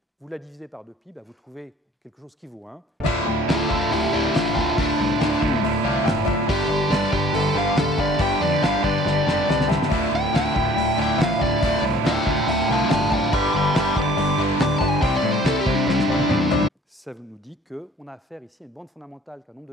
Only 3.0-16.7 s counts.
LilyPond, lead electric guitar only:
\new Staff \with { instrumentName = "Lead electric guitar" } { \time 4/4 \key d \dorian \tempo 4 = 140 r4 <f' a'>8 <f' a'>8 <e' g'>8 <e' g'>8 <d' f'>8 <d' f'>8 | d'2 r2 | g'4 d''8 g'8 a'8 f''8 a'8 d''8 | g''8 d''8 f''8 d''2 r8 |
r8 g''8 g''4. g''8 f''8 d''8~ | d''8 r8 <e'' g''>8 <e'' g''>8 <e'' g''>8 <f'' a''>8 <f'' a''>8 <f'' a''>8 | <b'' d'''>8 <b'' d'''>8 <b'' d'''>8 d'''4 r8 \tuplet 3/2 { d'''8 a''8 gis''8 } | \tuplet 3/2 { g''8 d''8 c''8 a'8 g'8 d'8 } d'2 | }